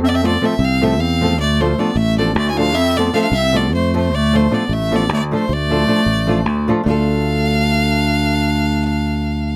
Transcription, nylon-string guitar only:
\new Staff \with { instrumentName = "Nylon-string guitar" } { \time 7/8 \key d \minor \tempo 4 = 153 r8 <f a c' f' a'>8 <f a c' f' a'>8 r8 <f a c' f' a'>8 r8 <f a c' f' a'>8 | r8 <f a d' f' a'>8 <f a d' f' a'>8 r8 <f a d' f' a'>8 r8 <f a d' f' a'>8 | r8 <f a c' f' a'>8 <f a c' f' a'>8 r8 <f a c' f' a'>8 r8 <f a c' f' a'>8 | r8 <f a d' f' a'>8 <f a d' f' a'>8 r8 <f a d' f' a'>8 r8 <f a d' f' a'>8 |
r8 <f a d' f' a'>8 <f a d' f' a'>8 r8 <f a d' f' a'>8 r8 <f a d' f' a'>8 | <a d' f' a'>2.~ <a d' f' a'>8~ | <a d' f' a'>2.~ <a d' f' a'>8 | }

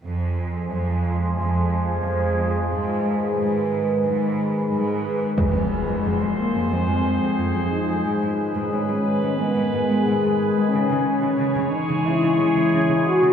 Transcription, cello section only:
\new Staff \with { instrumentName = "Cello section" } { \clef bass \time 4/4 \key aes \mixolydian \tempo 4 = 90 f,4 f,4 f,4 f,4 | aes,4 aes,4 aes,4 aes,4 | f,16 f,16 r16 f,16 f,16 f,16 r16 f,16 f,16 f,16 f,16 f,16 f,16 f,16 r16 f,16 | aes,16 aes,16 r16 aes,16 aes,16 aes,16 r16 aes,16 aes,16 aes,16 aes,16 aes,16 aes,16 aes,16 r16 aes,16 |
des16 des16 r16 des16 des16 des16 r16 des16 des16 des16 des16 des16 des16 des16 r16 des16 | }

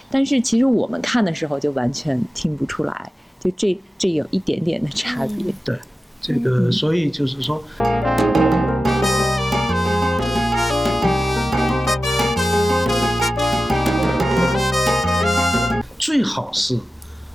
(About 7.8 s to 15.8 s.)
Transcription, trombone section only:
\new Staff \with { instrumentName = "Trombone section" } { \clef bass \time 4/4 \key c \minor \tempo 4 = 179 << { bes8 c'4 c'4. r4 | r1 | r1 | r1 |
r1 | r1 | } \\ { <d f>8 <f aes>4 <ees g>2 r8 | r1 | r1 | r1 |
r1 | r1 | } >> }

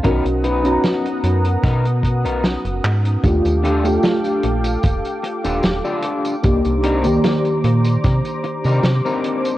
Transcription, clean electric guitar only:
\new Staff \with { instrumentName = "Clean electric guitar" } { \time 4/4 \key ees \lydian \tempo 4 = 75 <b dis' ais'>16 r16 <b dis' b'>8. r8. <b dis' ais'>16 r8 <b dis' ais'>16 r4 | r8 <d' f' g' a'>16 r2 <d' f' g' a'>16 r16 <d' f' g' a'>8. | r8 <c' d' ees' bes'>16 r2 <c' d' ees' bes'>16 r16 <c' d' ees' bes'>8. | }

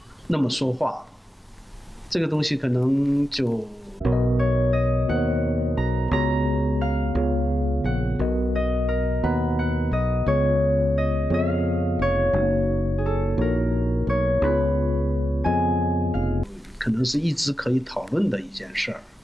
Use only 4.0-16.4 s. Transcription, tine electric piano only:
<<
  \new Staff \with { instrumentName = "Tine electric piano" } { \time 6/8 \key cis \mixolydian \tempo 4. = 58 <b fis' ais' cis'' dis''>4 r8 <b fis' ais' bis' cis''>4 r8 | <b fis' gis' cis''>4 r8 <b eis' gis' cis''>4 r8 | <b fis' ais' dis''>4 r8 <b fis' fis'' ais''>4 r8 | <b eis' gis' cis''>4 r8 <b eis' gis' cis''>4 r8 |
<gis ais dis' fis' cis''>4 r8 <ais dis' fis' cis''>4 r8 | <b dis' eis' gis' cis''>4 r8 <b eis' gis' dis''>4 r8 | }
  \new Staff \with { instrumentName = "Tine electric piano" } { \clef bass \time 6/8 \key cis \mixolydian b,4. r4. | cis4. cis4. | b,4. r4. | cis4. r4. |
r2. | cis4. r4. | }
>>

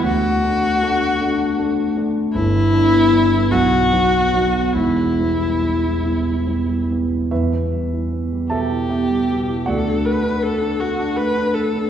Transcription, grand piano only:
<<
  \new Staff \with { instrumentName = "Grand piano" } { \time 6/8 \key e \minor \tempo 4. = 51 r2. | r2. | r2. | <e' b' e''>4. <a' e'' a''>8 <g' e'' g''>4 |
<fis' d'' fis''>2~ <fis' d'' fis''>8 r8 | }
  \new Staff \with { instrumentName = "Grand piano" } { \time 6/8 \key e \minor d,8 <a d'>8 <a d'>8 <a d'>8 <a d'>8 <a d'>8 | g,,8 <g b d'>8 <g b d'>8 b,,8 <fis b dis'>8 <fis b dis'>8 | <e,, e,>8 <g b e'>8 <g b e'>8 <g b e'>8 <g b e'>8 <g b e'>8 | e,16 b16 g16 e'16 b16 g16 b,16 e'16 b16 g16 b,16 e'16 |
d,16 d'16 a16 d'16 a16 d'16 a16 d'16 a16 d'16 a16 d'16 | }
>>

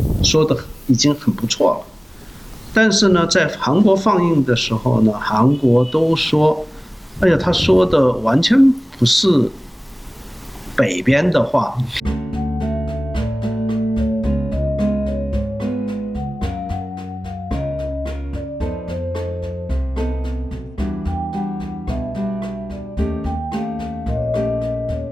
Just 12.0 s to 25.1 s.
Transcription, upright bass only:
\new Staff \with { instrumentName = "Upright bass" } { \clef bass \time 4/4 \key e \dorian \tempo 4 = 110 d,8 d,4. a,,4. d,16 r16 | cis,8 cis,4. gis,,4. cis,16 r16 | fis,8 fis,4. cis,4. fis,16 r16 | f,8 f,4. c,4. b,,16 r16 |
e,8 e,4. b,,4. e,16 r16 | ees,8 ees,4. bes,,4. ees,16 r16 | }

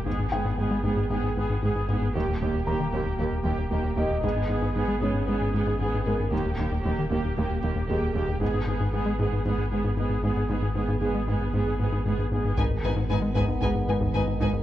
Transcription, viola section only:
\new Staff \with { instrumentName = "Viola section" } { \time 4/4 \key gis \minor \tempo 4 = 115 <b gis'>8 <b gis'>8 <b gis'>8 <b gis'>8 <b gis'>8 <b gis'>8 <b gis'>8 <b gis'>8 | <ais g'>8 <ais g'>8 <ais g'>8 <ais g'>8 <ais g'>8 <ais g'>8 <ais g'>8 <ais g'>8 | <b gis'>8 <b gis'>8 <b gis'>8 <b gis'>8 <b gis'>8 <b gis'>8 <b gis'>8 <b gis'>8 | <ais g'>8 <ais g'>8 <ais g'>8 <ais g'>8 <ais g'>8 <ais g'>8 <ais g'>8 <ais g'>8 |
<b gis'>8 <b gis'>8 <b gis'>8 <b gis'>8 <b gis'>8 <b gis'>8 <b gis'>8 <b gis'>8 | <b gis'>8 <b gis'>8 <b gis'>8 <b gis'>8 <b gis'>8 <b gis'>8 <b gis'>8 <b gis'>8 | dis'8 dis'8 dis'8 dis'8 dis'8 dis'8 dis'8 dis'8 | }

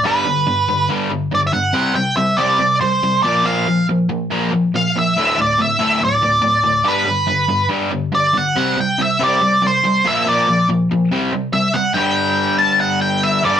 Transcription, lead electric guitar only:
\new Staff \with { instrumentName = "Lead electric guitar" } { \time 4/4 \key g \major \tempo 4 = 141 b'2 r4 \tuplet 3/2 { d''8 e''16 fis''8.~ } | fis''8 g''8 e''8 d''4 c''4 d''8 | f''4 r2 f''8 e''8~ | e''8 d''8 e''4 d''2 |
b'2 r4 d''8 fis''8~ | fis''8 g''8 e''8 d''4 c''4 e''8 | d''4 r2 e''8 fis''8 | g''4. a''8 fis''8 g''8 e''8 d''8 | }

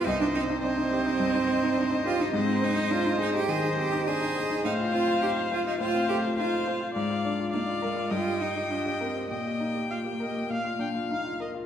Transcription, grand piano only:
\new Staff \with { instrumentName = "Grand piano" } { \time 4/4 \key c \minor \tempo 4 = 104 c,16 ees'16 c'16 ees'16 d'16 ees'16 g'16 ees'16 g,16 ees'16 c'16 ees'16 d'16 ees'16 g'16 ees'16 | \key ees \major aes,16 ees'16 c'16 ees'16 d'16 ees'16 aes'16 ees'16 ees16 ees'16 c'16 ees'16 d'16 ees'16 aes'16 ees'16 | a,16 f'16 c'16 f'16 ees'16 f'16 c''16 f'16 a,16 c'16 a16 f'16 ees'16 f'16 c''16 f'16 | aes,16 f'16 d'16 f'16 ees'16 f'16 bes'16 f'16 g,16 g'16 ees'16 g'16 f'16 g'16 bes'16 g'16 |
bes,16 g'16 ees'16 g'16 f'16 g'16 bes'16 g'16 bes,16 f'16 d'16 f'16 ees'16 f'16 bes'16 f'16 | }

